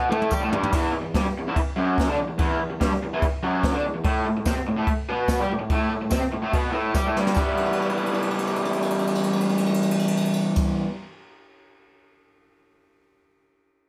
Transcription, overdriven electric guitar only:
Already playing: B3
0.10 A2 A3
0.31 G3 G4
0.40 A2 A3
0.50 G2 G3
0.71 E2 E3
0.93 E2
1.02 E2
1.14 G2 G3
1.27 muted overdriven electric guitar stroke
1.39 E2
1.47 E2 E3
1.58 muted overdriven electric guitar stroke
1.76 F#2 F#3
2.07 D3 D4
2.16 E2
2.29 E2
2.39 E2 E3
2.59 E2
2.71 E2
2.80 G2 G3
2.94 muted overdriven electric guitar stroke
3.04 E2
3.13 E2 E3
3.25 muted overdriven electric guitar stroke
3.43 F#2 F#3
3.72 D3 D4
3.84 E2
3.95 E2
4.05 A2 A3
4.27 A2
4.37 A2
4.46 C3 C4
4.57 muted overdriven electric guitar stroke
4.68 A2
4.77 A2 A3
4.88 muted overdriven electric guitar stroke
5.09 B2 B3
5.40 G3 G4
5.50 A2
5.59 A2
5.71 A2 A3
5.90 A2
6.02 A2
6.11 C3 C4
6.22 muted overdriven electric guitar stroke
6.33 A2
6.43 A2 A3
6.52 B2 B3
6.71 A2 A3
6.94 G3 G4
7.05 A2 A3
7.17 G2 G3
7.35 E3 G3 B3 E4

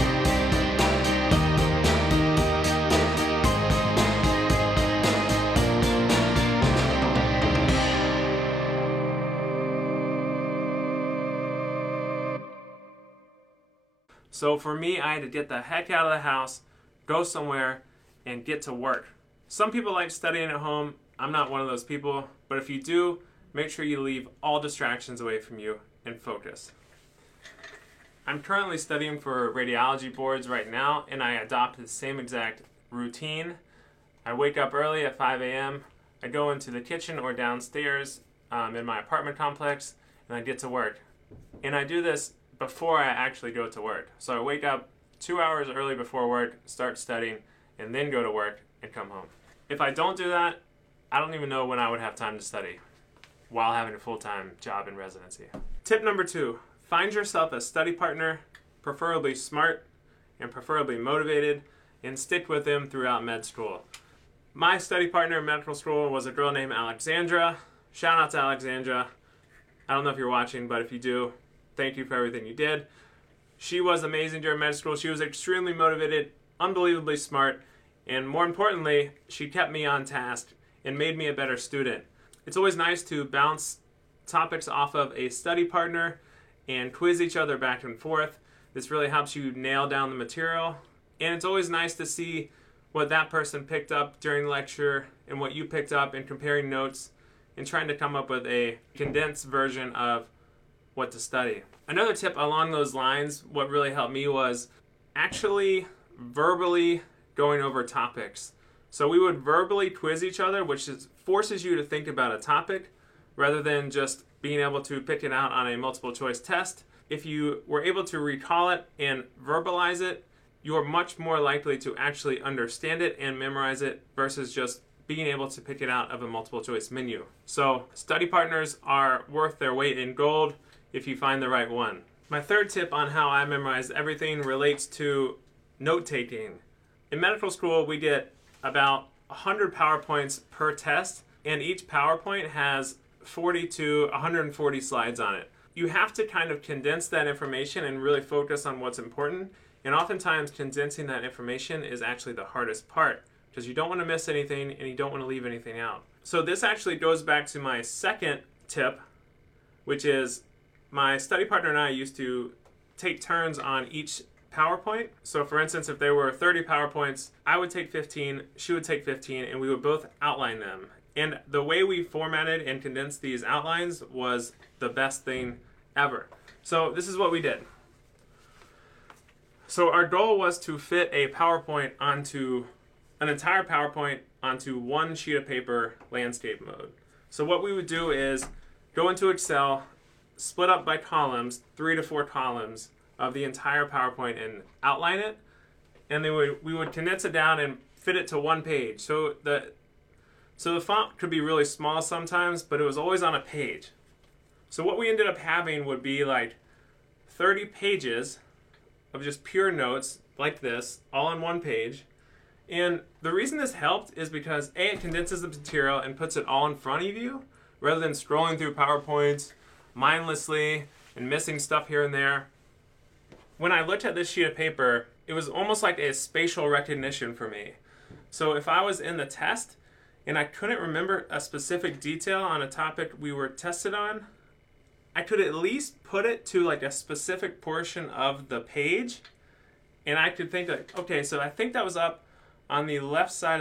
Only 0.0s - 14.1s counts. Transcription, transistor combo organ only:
0.00 D#4 G4 C5 D5
0.25 D#4 G4 C5 D5
0.52 D#4 G4 C5 D5
0.78 D#4 G4 C5 D5
1.05 D#4 G4 C5 D5
1.31 D#4 G4 A#4 D#5
1.58 D#4 G4 A#4 C5
1.84 D#4 G4 A#4 D5
2.11 D#4 G4 A#4 D#5
2.37 D#4 G4 A#4 D#5
2.63 D#4 G4 A#4 D#5
2.90 D#4 G4 A#4 D#5
3.17 D#4 G4 A#4 D#5
3.43 D#4 G#4 C5 D#5
3.70 D#4 G#4 C5 D#5
3.96 D#4 G#4 C5 D#5
4.22 D#4 G#4 C5 D#5
4.49 D#4 G#4 C5 D#5
4.76 D#4 G#4 C5 D#5
5.02 D#4 G#4 C5 D#5
5.29 D#4 G#4 C5 D#5
5.55 D4 F4 A#4 D5
5.81 D4 F4 A#4 C5
6.08 D4 F4 A#4 D5
6.35 D4 F4 A#4 D5
6.61 D#4 G4 C5 D5
6.87 D#4 G4 C5 D5
7.14 D#4 G4 C5 D5
7.41 D#4 G4 C5 D5
7.67 D#4 C5 D5

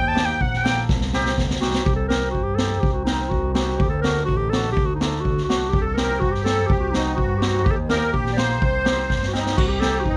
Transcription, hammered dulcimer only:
0.15 A#3 D#4 G4
0.64 A#3 D#4 A4
1.14 C4 D#4 G4
1.61 C4 D#4 G4
2.10 C4 D#4 G4
2.59 C4 D#4 G4
3.06 C4 D#4 A#4
3.55 C4 D#4 G4
4.03 A3 D4 F#4
4.52 A3 D4 F#4
5.01 A3 D4 A4
5.49 A3 D4 F#4
5.98 C4 D#4 G4
6.46 C4 D#4 G4
6.94 C4 D#4 F#4
7.42 C4 D#4 G4
7.90 A#3 D#4 G4
8.36 A#3 D#4 G4
8.85 C4 D#4 G4
9.33 C4 D#4 A#4
9.81 C4 D#4 G4

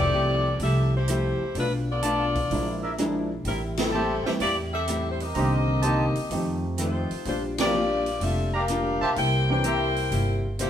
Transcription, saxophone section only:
0.00 C4 G4 A4 D5
0.63 C4 G4 A4 E5
0.97 A3 E4 G4 C5
1.59 A3 D4 F4 B4
1.91 B3 F4 A4 D5
3.47 G3 C4 E4 A#4
3.79 G3 C4 E4 A4
4.26 A3 E4 G4 C5
4.42 A#3 E4 G4 D5
4.73 C4 G4 A4 E5
5.12 C5
5.22 C4 G4 A#4 D#5
6.80 A3 D#4 F4 C5
7.28 A3 D4 F4 C5
7.61 A#3 F4 G4 D5
8.22 C4 F4 A4 E5
8.57 D4 G4 A#4 F5
9.19 E4 A#4 C5 G5
9.52 E4 A#4 C5 G5
10.60 A#3 E4 G4 C5

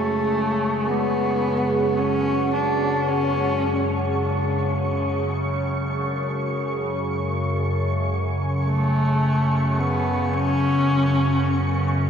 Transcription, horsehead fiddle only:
Already playing: A3
0.88 B3
1.99 C#4
2.54 D4
3.09 C#4
8.66 A3
9.78 B3
10.34 C#4

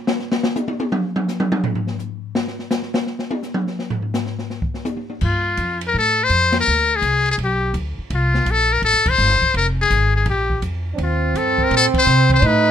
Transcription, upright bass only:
5.22 G2
5.58 F2
5.94 A2
6.29 F2
6.68 D2
7.02 C2
7.38 B1
7.74 D2
7.98 muted upright bass stroke
8.10 C2
8.46 A#1
8.82 A1
8.93 G1
9.06 D#1
9.18 G1
9.42 muted upright bass stroke
9.54 F1
9.90 G#1
10.26 A#1
10.62 F2
10.98 D#2
11.34 G2
11.71 A#2
11.94 muted upright bass stroke
12.06 C3
12.42 A2

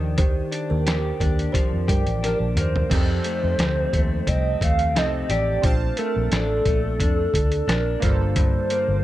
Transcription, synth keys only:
2.90 C4 D#4 G4
2.95 A4
4.95 C4 D#4 G4 A4
5.62 C4 D4 F4
5.67 A5
8.00 D3 A#3 F4
8.05 A4

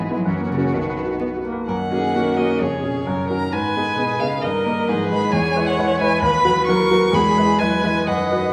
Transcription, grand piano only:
Already playing: G#2 G#3
0.11 B3 E4
0.26 F#2
0.41 A#3
0.57 C#4 F#4
0.74 B1
0.90 B4
1.06 F#4
1.21 B3
1.37 F#4
1.52 B4
1.68 F#2
1.91 A#3 C#4 F#4
2.16 A#3 C#4 F#4
2.38 A#3 C#4 F#4
2.61 F2
2.83 C#4 G#4
3.07 F#2
3.30 C#4 F#4 A#4
3.53 G#2
3.76 B3 D#4 G#4
3.99 B3 D#4 G#4
4.21 B3 D#4 G#4
4.43 G2
4.66 A#3 D#4 A#4
4.89 G#2
5.11 G#3 D#4 B4
5.33 E2
5.56 G#3 E4 B4
5.78 G#3 E4 B4
6.01 G#3 E4 B4
6.22 D#2
6.45 F#3 F#4 B4
6.68 F#3 F#4 B4
6.91 F#3 F#4 B4
7.13 E2
7.37 G#3 E4 B4
7.60 G#3 E4 B4
7.84 G#3 E4 B4
8.07 F#2
8.31 F#3 D#4 B4

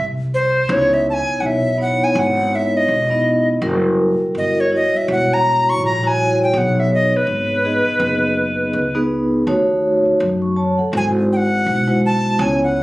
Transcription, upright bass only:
Already playing: C2
0.69 C#2
1.27 muted upright bass stroke
1.42 B1
2.01 muted upright bass stroke
2.15 G#1
2.88 E1
3.62 F#1
4.20 muted upright bass stroke
4.35 G1
4.93 muted upright bass stroke
5.08 E1
5.81 A#1
6.53 B1
7.12 muted upright bass stroke
7.27 G#1
7.85 muted upright bass stroke
8.00 F#1
8.73 C#2
9.47 D#2
10.05 muted upright bass stroke
10.20 F#2
10.79 muted upright bass stroke
10.93 G#1
11.66 B1
12.39 C#2

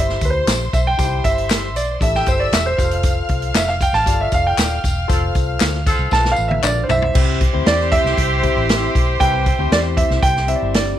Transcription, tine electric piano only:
Already playing: E4 G4 C5
0.98 D#4 G4 C5
1.04 E4
2.01 D4 G4 A4
2.07 E4
2.78 F4 G4 C5
2.85 A4
4.06 F4 G4 D5
4.14 A4
5.08 F4 A4 C5
6.11 F4 A4 A#4
6.19 B4
7.14 C4 E4 G4 C5
7.53 C4 E4 G4 C5
8.43 C4 E4 G4 C5
9.20 C4 E4 G4 B4
9.58 C4 E4 G4 C5
10.47 C4 E4 G4 C5
10.56 D5

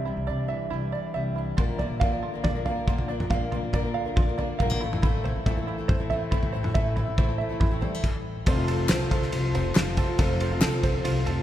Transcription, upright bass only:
Already playing: C2
0.17 C2
0.29 C3
0.71 C2
1.15 C2
1.58 A#1
1.90 A#1
2.01 A#2
2.44 A#1
2.88 A#1
3.31 A#1
3.63 A#1
3.74 A#2
4.17 A#1
4.60 A#1
4.82 A1
5.36 A1
5.47 A2
5.90 A1
6.33 A1
6.75 A1
7.08 A1
7.18 A2
7.61 A1
8.47 F1
8.90 C2
9.33 C2
9.55 F1
9.77 F1
10.19 F1
10.62 C2
11.05 C2
11.26 F1

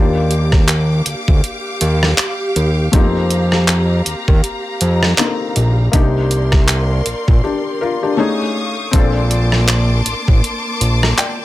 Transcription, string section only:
Already playing: G4 F5 D6
2.93 A#5
5.94 A#4 D5 C6
8.18 A3 F5 C#6 D#6
8.94 A#3 A5 C6 D6

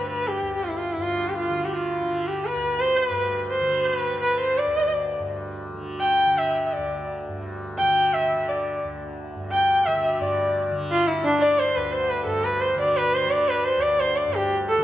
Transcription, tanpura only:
Already playing: D2 G2 D3
0.42 D2
0.97 G2
1.50 D3
2.02 D3
2.56 D2
3.09 G2
3.61 D3
4.14 D3
4.66 D2
5.19 G2
5.73 D3
6.26 D3
6.77 D2
7.28 G2
7.81 D3
8.34 D3
8.84 D2
9.35 G2
9.87 D3
10.20 G2
10.71 D3
11.24 D3
11.76 D2
12.25 G2
12.75 D3
13.26 D3
13.77 D2
14.27 G2
14.78 D3

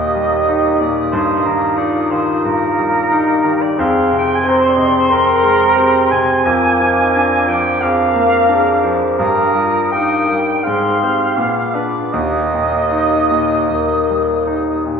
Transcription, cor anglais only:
Already playing: D#5
0.80 D5
1.12 C5
1.46 A#4
1.77 D5
2.11 C5
2.45 A#4
3.61 D5
3.80 F5
4.18 G5
4.35 G#5
4.49 A#4
4.60 C5
4.68 D5
4.77 D#5
4.86 D5
4.99 C5
5.11 A#4
6.11 G#5
7.48 G5
7.81 F5
9.18 A#4
9.92 G5
10.63 F5
11.74 D5
12.12 D#5

